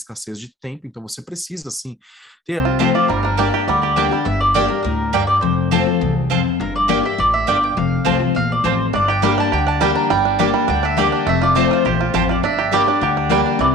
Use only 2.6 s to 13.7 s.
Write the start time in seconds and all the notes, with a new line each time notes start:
Already playing: C2 C3 C4 G4 C5
2.65 F4
2.79 F3 A3 C4 F4 G4 C5 A5
2.95 F4 D5
3.08 G1 G2 G3 A#4
3.23 D4 A#4
3.37 G3 A#3 D4 G4 D5 G5
3.54 G4
3.68 D2 D3 G3 D5
3.82 G4 D5
3.96 G3 A#3 D4 G4 D5 G5
4.11 G3 D4 G4
4.25 G1 G2 E5
4.40 D5
4.54 G3 A#3 D4 G4 D5 G5
4.69 D4 G4 A#4
4.83 D2 A2 A#4
5.13 G2 A#3 G4 D5 G5
5.27 D5
5.41 F1 F2 C5
5.71 F3 A3 C4 F4 A4 C5 A5
5.86 C4 F4
6.01 C2 E2
6.30 F2 C4 F4 C5 A5
6.60 G1 G2 A#4
6.76 D5
6.88 G3 A#3 D4 G4 D5 G5
7.03 D4 G4 E5
7.18 A1 A2 D5
7.34 E5
7.47 G1 G2 A#3 G4 D5 G5
7.64 G5
7.77 F1 F2 F5
8.05 C2 F3 A3 C4 F4 C5 A5
8.19 C4 F4
8.35 A#1 E2 F5
8.52 D5
8.64 A1 F2 C4 F4 C5 A5
8.93 G1 G2 D4 D5
9.08 G4 G5
9.22 G3 A#3 D4 G4 D5 G5
9.38 D4 A5
9.52 D2 D3 G4 G5
9.67 D4 A5
9.80 G3 A#3 D4 G4 D5 G5
9.95 D4 A#5
10.10 G1 G2 G3 G5
10.25 D4
10.39 G3 A#3 D4 G4 D5 G5
10.54 G3
10.68 D2 D3 D4 G5
10.83 D4 E5
10.97 G3 A#3 D4 G4 D5 G5
11.12 D4
11.27 F1 F2 A3 E5
11.42 F4 D5
11.55 F3 A3 C4 F4 C5 A5
11.71 F4 C5
11.85 A#1 E2 G4 C5
12.01 F4
12.14 A1 F2 C4 F4 G4 C5 A5
12.29 F4 D5
12.43 G1 G2 D4 E5
12.58 G4
12.71 G3 A#3 D4 G4 D5 G5
12.86 D4 G4
13.01 D2 D3 G4
13.17 D4
13.29 G3 A#3 D4 G4 D5 G5
13.46 D4
13.59 C2 C3 E3 D5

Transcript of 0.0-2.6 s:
escassez de tempo, então você precisa, assim, ter